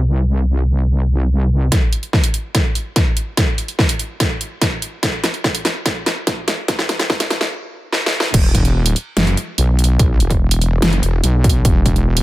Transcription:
Already playing: wobble bass C2
1.72 kick, snare, closed hi-hat
1.93 closed hi-hat
2.03 closed hi-hat
2.13 kick, snare
2.24 closed hi-hat
2.34 closed hi-hat
2.55 kick, snare, closed hi-hat
2.75 closed hi-hat
2.96 kick, snare, closed hi-hat
3.17 closed hi-hat
3.37 kick, snare, closed hi-hat
3.58 closed hi-hat
3.68 closed hi-hat
3.79 kick, snare
3.89 closed hi-hat
3.99 closed hi-hat
4.20 kick, snare, closed hi-hat
4.41 closed hi-hat
4.61 kick, snare, closed hi-hat
4.82 closed hi-hat
5.03 kick, snare, closed hi-hat
5.24 snare, closed hi-hat
5.34 closed hi-hat
5.44 kick, snare
5.55 closed hi-hat
5.65 snare, closed hi-hat
5.86 kick, snare, closed hi-hat
6.06 snare, closed hi-hat
6.27 kick, snare, closed hi-hat
6.48 snare, closed hi-hat
6.68 kick, snare, closed hi-hat
6.79 snare
6.89 snare, closed hi-hat
6.99 snare, closed hi-hat
7.10 kick, snare
7.20 snare, closed hi-hat
7.30 snare, closed hi-hat
7.41 snare
7.93 snare
8.06 snare
8.20 snare
8.34 wobble bass E1, kick, closed hi-hat, crash
8.55 wobble bass E1, kick, closed hi-hat
8.65 closed hi-hat
8.86 closed hi-hat
8.96 closed hi-hat
9.17 wobble bass F#1, snare, closed hi-hat
9.27 closed hi-hat
9.37 closed hi-hat
9.58 wobble bass B1, closed hi-hat
9.79 closed hi-hat
9.84 closed hi-hat
9.99 wobble bass B1, kick, closed hi-hat
10.20 wobble bass E1, closed hi-hat
10.30 kick, closed hi-hat
10.51 closed hi-hat
10.62 closed hi-hat
10.82 wobble bass F#1, snare, closed hi-hat
10.93 closed hi-hat
11.03 wobble bass E1, closed hi-hat
11.24 wobble bass B1, closed hi-hat
11.44 kick, closed hi-hat
11.49 closed hi-hat
11.65 wobble bass E1, kick, closed hi-hat
11.86 wobble bass E1, kick, closed hi-hat
11.96 closed hi-hat
12.17 closed hi-hat

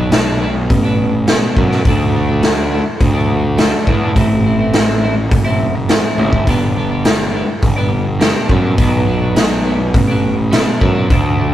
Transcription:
Already playing: picked electric bass B1, clean electric guitar D4
0.00 clean electric guitar F#3 B3
0.10 clean electric guitar B2 F#3 B3, snare, open hi-hat
0.14 clean electric guitar D4
0.40 clean electric guitar B2 F#3 B3 D4
0.55 muted clean electric guitar stroke
0.70 picked electric bass A1, kick, open hi-hat
0.83 clean electric guitar F#3 B3 D4
1.13 muted clean electric guitar stroke
1.27 clean electric guitar B2 F#3 B3 D4, snare, open hi-hat
1.56 picked electric bass F#2, clean electric guitar B2 F#3 B3 D4, kick
1.70 clean electric guitar F#3 B3 D4, snare
1.85 picked electric bass D2, clean electric guitar D3 F#3 A3, kick, open hi-hat
1.89 clean electric guitar D4
2.14 clean electric guitar D3 F#3 A3 D4
2.27 clean electric guitar F#3 A3 D4
2.42 clean electric guitar D3 F#3 A3 D4, snare, open hi-hat
2.71 clean electric guitar D3 F#3 A3 D4
2.86 muted clean electric guitar stroke
3.00 picked electric bass D2, kick, open hi-hat
3.14 clean electric guitar F#3 A3 D4
3.44 muted clean electric guitar stroke
3.57 clean electric guitar D3 F#3 A3 D4, snare, open hi-hat
3.87 picked electric bass E2, clean electric guitar D3 F#3 A3, kick
3.91 clean electric guitar D4
4.01 clean electric guitar F#3 A3 D4
4.15 picked electric bass A1, clean electric guitar A2 E3 A3 C4 E4, kick, open hi-hat
4.44 clean electric guitar E3 A3 C4 E4
4.59 clean electric guitar A3 C4 E4
4.73 clean electric guitar A2 E3 A3 C4 E4, snare, open hi-hat
5.01 clean electric guitar E3 A3 C4 E4
5.16 muted clean electric guitar stroke
5.31 picked electric bass F#1, kick, open hi-hat
5.44 clean electric guitar A3 C4 E4
5.76 muted clean electric guitar stroke
5.89 clean electric guitar A2 E3 A3 C4 E4, snare, open hi-hat
6.17 picked electric bass A1, clean electric guitar E3 A3 C4 E4, high tom
6.32 picked electric bass G1, clean electric guitar A3 C4 E4, kick
6.47 picked electric bass G1, clean electric guitar G2 D3 G3 B3 D4, kick, open hi-hat
6.75 clean electric guitar D3 G3 B3 D4
6.90 clean electric guitar G3 B3 D4
7.03 clean electric guitar G2 D3 G3 B3 D4, snare, open hi-hat
7.32 clean electric guitar D3 G3 B3 D4
7.48 muted clean electric guitar stroke
7.62 picked electric bass G1, kick, open hi-hat
7.76 clean electric guitar G3 B3 D4
8.06 muted clean electric guitar stroke
8.20 clean electric guitar G2 D3 G3 B3 D4, snare, open hi-hat
8.49 picked electric bass F#2, clean electric guitar D3 G3 B3 D4, kick
8.63 clean electric guitar G3 B3 D4
8.77 picked electric bass B1, clean electric guitar B2 F#3 B3 D4, kick, open hi-hat
9.05 clean electric guitar B2 F#3 B3 D4
9.20 clean electric guitar F#3 B3 D4
9.35 clean electric guitar B2 F#3 B3 D4, snare, open hi-hat
9.64 clean electric guitar B2 F#3 B3 D4
9.80 muted clean electric guitar stroke
9.94 picked electric bass A1, kick, open hi-hat
10.08 clean electric guitar F#3 B3 D4
10.37 muted clean electric guitar stroke
10.51 clean electric guitar B2 F#3 B3 D4, snare, open hi-hat
10.79 picked electric bass F#2, clean electric guitar B2 F#3 B3 D4, kick
10.94 clean electric guitar F#3 B3 D4
11.08 picked electric bass D2, clean electric guitar D3 F#3 A3 D4, kick, open hi-hat
11.38 clean electric guitar D3 F#3 A3 D4

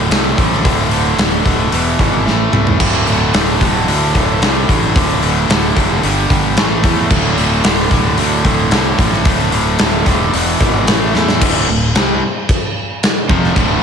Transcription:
Already playing: distorted electric guitar D3
0.10 fingered electric bass C2, distorted electric guitar D2 A2 D3, snare, open hi-hat
0.37 fingered electric bass A1, distorted electric guitar D2 A2 D3, kick, open hi-hat
0.53 snare
0.64 fingered electric bass D1, distorted electric guitar D2 A2 D3, kick, open hi-hat
0.90 distorted electric guitar D2 A2 D3, open hi-hat
1.18 fingered electric bass D1, distorted electric guitar D2 A2 D3, snare, open hi-hat
1.44 fingered electric bass D1, distorted electric guitar D2 A2 D3, kick, open hi-hat
1.71 fingered electric bass E1, distorted electric guitar E2 B2 E3, open hi-hat
1.99 fingered electric bass G#1, distorted electric guitar E2 B2 E3, kick, open hi-hat
2.25 fingered electric bass A1, distorted electric guitar A2 E3 A3, snare
2.52 fingered electric bass C2, distorted electric guitar A2 E3 A3, mid tom
2.67 floor tom
2.78 fingered electric bass D1, distorted electric guitar D2 A2 D3, kick, splash, crash
3.07 distorted electric guitar D2 A2 D3, open hi-hat
3.33 fingered electric bass D1, distorted electric guitar D2 A2 D3, snare, open hi-hat
3.59 fingered electric bass D1, distorted electric guitar D2 A2 D3, kick, open hi-hat
3.87 distorted electric guitar D2 A2 D3, fingered electric bass D2, open hi-hat
4.14 fingered electric bass D1, distorted electric guitar D2 A2 D3, kick, open hi-hat
4.41 fingered electric bass C2, distorted electric guitar D2 A2 D3, snare, open hi-hat
4.68 fingered electric bass A1, distorted electric guitar D2 A2 D3, kick, open hi-hat
4.96 fingered electric bass D1, distorted electric guitar D2 A2 D3, kick, open hi-hat
5.23 distorted electric guitar D2 A2 D3, open hi-hat
5.49 fingered electric bass D1, distorted electric guitar D2 A2 D3, snare, open hi-hat
5.75 fingered electric bass F1, distorted electric guitar D2 A2 D3, kick, open hi-hat
6.03 fingered electric bass G1, distorted electric guitar G2 D3 G3, open hi-hat
6.30 fingered electric bass G1, distorted electric guitar G2 D3 G3, kick, open hi-hat
6.57 fingered electric bass A1, distorted electric guitar A2 E3 A3, snare, open hi-hat
6.84 fingered electric bass E2, distorted electric guitar A2 E3 A3, kick, open hi-hat
7.10 fingered electric bass D1, distorted electric guitar D2 A2 D3, kick, crash
7.38 distorted electric guitar D2 A2 D3, open hi-hat
7.64 fingered electric bass D1, distorted electric guitar D2 A2 D3, snare, open hi-hat
7.91 fingered electric bass D1, distorted electric guitar D2 A2 D3, kick, open hi-hat
8.18 distorted electric guitar D2 A2 D3, fingered electric bass D2, open hi-hat
8.45 fingered electric bass D1, distorted electric guitar D2 A2 D3, kick, open hi-hat
8.71 fingered electric bass C2, distorted electric guitar D2 A2 D3, snare, open hi-hat
8.99 fingered electric bass A1, distorted electric guitar D2 A2 D3, kick, open hi-hat
9.13 snare
9.25 fingered electric bass D1, distorted electric guitar D2 A2 D3, kick, open hi-hat
9.52 distorted electric guitar D2 A2 D3, open hi-hat
9.79 fingered electric bass D1, distorted electric guitar D2 A2 D3, snare, open hi-hat
10.06 fingered electric bass D#1, distorted electric guitar D2 A2 D3, kick, open hi-hat
10.32 fingered electric bass E1, distorted electric guitar E2 B2 E3, open hi-hat
10.60 fingered electric bass G#1, distorted electric guitar E2 B2 E3, kick, open hi-hat
10.86 fingered electric bass A1, distorted electric guitar A2 E3 A3, snare, open hi-hat
11.14 fingered electric bass E2, distorted electric guitar A2 E3 A3, snare
11.28 snare
11.41 fingered electric bass D1, distorted electric guitar D2 A2 D3, kick, crash
11.69 fingered electric bass D1, distorted electric guitar D2 A2
11.95 fingered electric bass C2, distorted electric guitar C3 G3 C4, snare, crash
12.49 kick, crash
13.03 snare, crash
13.29 fingered electric bass F1, distorted electric guitar F2 C3 F3, kick
13.44 snare
13.55 fingered electric bass D1, distorted electric guitar D2 A2 D3, kick, crash

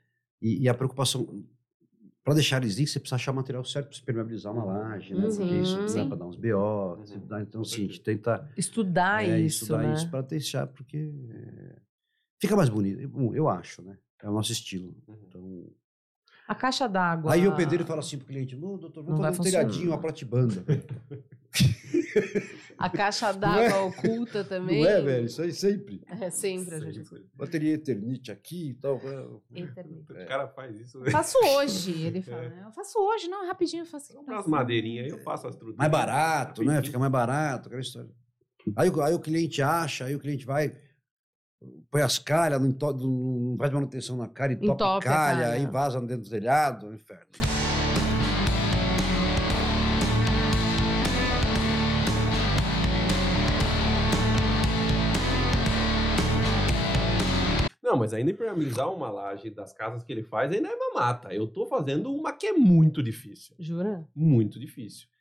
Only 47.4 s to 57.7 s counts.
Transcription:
Already playing: cello A3
47.42 fingered electric bass D1, distorted electric guitar D2 A2 D3, kick, crash
47.95 fingered electric bass D1, distorted electric guitar D2 A2, cello A3, snare, crash
48.20 fingered electric bass G1, distorted electric guitar G2 D3 G3, snare
48.34 cello G3
48.47 fingered electric bass A1, distorted electric guitar A2 E3 A3, kick, crash
48.72 cello F#3, kick
48.98 fingered electric bass F1, distorted electric guitar F2 C3 F3, snare, crash
49.12 snare
49.23 fingered electric bass D1, distorted electric guitar D2 A2 D3
49.37 kick
49.48 fingered electric bass D1, distorted electric guitar D2 A2 D3, cello A3, kick, crash
49.75 cello A3
50.01 fingered electric bass D1, distorted electric guitar D2 A2, snare, crash
50.25 fingered electric bass G1, distorted electric guitar G2 D3 G3, kick
50.52 fingered electric bass A1, distorted electric guitar A2 E3 A3, kick, crash
50.78 kick
51.04 fingered electric bass F1, distorted electric guitar F2 C3 F3, cello B3, snare, crash
51.28 fingered electric bass D1, distorted electric guitar D2 A2 D3
51.43 cello A3, kick
51.54 fingered electric bass D1, distorted electric guitar D2 A2 D3, kick, crash
52.06 fingered electric bass D1, distorted electric guitar D2 A2, cello A3, snare, crash
52.32 fingered electric bass G1, distorted electric guitar G2 D3 G3, snare
52.45 cello G3
52.57 fingered electric bass A1, distorted electric guitar A2 E3 A3, kick, crash
52.83 cello F#3, kick
53.08 fingered electric bass F1, distorted electric guitar F2 C3 F3, snare, crash
53.33 fingered electric bass D1, distorted electric guitar D2 A2 D3
53.48 kick
53.59 fingered electric bass D1, distorted electric guitar D2 A2 D3, cello A3, kick, crash
53.86 cello A3
54.11 fingered electric bass D1, distorted electric guitar D2 A2, snare, crash
54.37 fingered electric bass G1, distorted electric guitar G2 D3 G3, kick
54.63 fingered electric bass A1, distorted electric guitar A2 E3 A3, kick, crash
54.89 kick
55.14 fingered electric bass F1, distorted electric guitar F2 C3 F3, cello B3, snare, crash
55.28 snare
55.53 cello A3, kick
55.64 fingered electric bass D1, distorted electric guitar D2 A2 D3, kick, crash
56.16 fingered electric bass D1, distorted electric guitar D2 A2, cello A3, snare, crash
56.42 fingered electric bass G1, distorted electric guitar G2 D3 G3, snare
56.57 cello G3
56.68 fingered electric bass A1, distorted electric guitar A2 E3 A3, kick, crash
56.95 cello F#3, kick
57.19 fingered electric bass F1, distorted electric guitar F2 C3 F3, snare, crash
57.34 snare
57.46 fingered electric bass D1, distorted electric guitar D2 A2 D3
57.59 kick

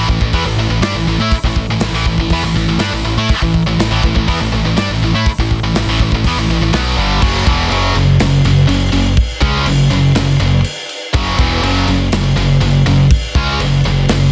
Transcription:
0.08 picked electric bass A1, distorted electric guitar A2 E3, kick
0.20 picked electric bass A1, distorted electric guitar A2 E3, kick
0.33 picked electric bass E2, distorted electric guitar E3 B3, kick, open hi-hat
0.44 picked electric bass A1, distorted electric guitar A2 E3
0.56 picked electric bass A1, distorted electric guitar A2 E3
0.69 picked electric bass A1, distorted electric guitar A2 E3
0.80 picked electric bass G2, distorted electric guitar G3 D4, snare, open hi-hat
0.94 picked electric bass A1, distorted electric guitar A2 E3
1.06 picked electric bass A1, distorted electric guitar A2 E3
1.18 picked electric bass A2, distorted electric guitar A3 E4
1.32 kick, open hi-hat
1.43 picked electric bass A1, distorted electric guitar A2 E3, kick
1.56 kick
1.68 picked electric bass A1, distorted electric guitar A2 E3
1.80 picked electric bass A1, distorted electric guitar A2 E3, snare, open hi-hat
1.91 picked electric bass A1, distorted electric guitar A2
1.95 distorted electric guitar E3
2.05 picked electric bass A1, distorted electric guitar A2 E3, kick
2.18 picked electric bass A1, distorted electric guitar A2 E3, kick
2.30 picked electric bass E2, distorted electric guitar E3 B3, kick, open hi-hat
2.42 picked electric bass A1, distorted electric guitar A2 E3
2.54 picked electric bass A1, distorted electric guitar A2 E3
2.68 picked electric bass A1, distorted electric guitar A2 E3
2.78 picked electric bass G2, distorted electric guitar G3 D4, snare, open hi-hat
2.92 picked electric bass A1, distorted electric guitar A2 E3
3.05 picked electric bass A1, distorted electric guitar A2 E3
3.17 picked electric bass A2, distorted electric guitar A3 E4
3.29 kick, open hi-hat
3.42 picked electric bass A1, distorted electric guitar A2 E3, kick
3.54 kick
3.65 picked electric bass A1, distorted electric guitar A2 E3
3.77 picked electric bass A1, distorted electric guitar A2 E3, snare, open hi-hat
3.90 picked electric bass A1, distorted electric guitar A2 E3
4.03 picked electric bass A1, distorted electric guitar A2 E3, kick
4.15 picked electric bass A1, distorted electric guitar A2 E3, kick
4.28 picked electric bass E2, distorted electric guitar E3 B3, kick, open hi-hat
4.40 picked electric bass A1, distorted electric guitar A2 E3
4.52 picked electric bass A1, distorted electric guitar A2 E3
4.64 picked electric bass A1, distorted electric guitar A2 E3
4.76 picked electric bass G2, distorted electric guitar G3 D4, snare, open hi-hat
4.89 picked electric bass A1, distorted electric guitar A2 E3
5.01 picked electric bass A1, distorted electric guitar A2 E3
5.13 picked electric bass A2, distorted electric guitar A3 E4
5.26 kick, open hi-hat
5.38 picked electric bass A1, distorted electric guitar A2 E3, kick
5.51 kick
5.62 picked electric bass A1, distorted electric guitar A2 E3
5.74 picked electric bass A1, distorted electric guitar A2 E3, snare, open hi-hat
5.86 picked electric bass A1, distorted electric guitar A2 E3
5.99 picked electric bass A1, distorted electric guitar A2 E3, kick
6.12 picked electric bass A1, distorted electric guitar A2 E3, kick
6.24 picked electric bass E2, distorted electric guitar E3 B3, kick, open hi-hat
6.36 picked electric bass A1, distorted electric guitar A2 E3
6.48 picked electric bass A1, distorted electric guitar A2 E3
6.60 picked electric bass A1, distorted electric guitar A2 E3
6.73 picked electric bass B1, distorted electric guitar B2 F#3 B3, snare, open hi-hat
6.97 picked electric bass G1, distorted electric guitar G2 D3 G3
7.22 picked electric bass F#1, distorted electric guitar F#2 C#3 F#3, kick, crash
7.45 picked electric bass E1, distorted electric guitar E2 B2 E3, kick, crash
7.70 picked electric bass F#1, distorted electric guitar F#2 C#3 F#3, crash
7.95 picked electric bass F#1, distorted electric guitar F#2 C#3, crash
8.20 picked electric bass F#1, distorted electric guitar F#2 C#3, snare, crash
8.44 picked electric bass F#1, distorted electric guitar F#2 C#3, crash
8.68 picked electric bass F#1, distorted electric guitar F#2 C#3, crash
8.92 picked electric bass F#1, distorted electric guitar F#2 C#3, crash
9.17 kick, crash
9.41 picked electric bass C#2, distorted electric guitar C#3 G#3 C#4, kick, crash
9.66 picked electric bass F#1, distorted electric guitar F#2 C#3, crash
9.90 picked electric bass F#1, distorted electric guitar F#2 C#3, crash
10.15 picked electric bass F#1, distorted electric guitar F#2 C#3, snare, crash
10.40 picked electric bass F#1, distorted electric guitar F#2 C#3, crash
10.64 crash
10.89 crash
11.14 picked electric bass F#1, distorted electric guitar F#2 C#3 F#3, kick, crash
11.38 picked electric bass E1, distorted electric guitar E2 B2 E3, kick, crash
11.62 picked electric bass F#1, distorted electric guitar F#2 C#3 F#3, crash
11.87 picked electric bass F#1, distorted electric guitar F#2 C#3, crash
12.12 picked electric bass F#1, distorted electric guitar F#2 C#3, snare, crash
12.36 picked electric bass F#1, distorted electric guitar F#2 C#3, crash
12.61 picked electric bass F#1, distorted electric guitar F#2 C#3, crash
12.85 picked electric bass F#1, distorted electric guitar F#2 C#3, crash
13.11 kick, crash
13.35 picked electric bass C#2, distorted electric guitar C#3 G#3 C#4, kick, crash
13.58 picked electric bass F#1, distorted electric guitar F#2 C#3, crash
13.84 picked electric bass F#1, distorted electric guitar F#2 C#3, crash
14.08 picked electric bass F#1, distorted electric guitar F#2 C#3, snare, crash

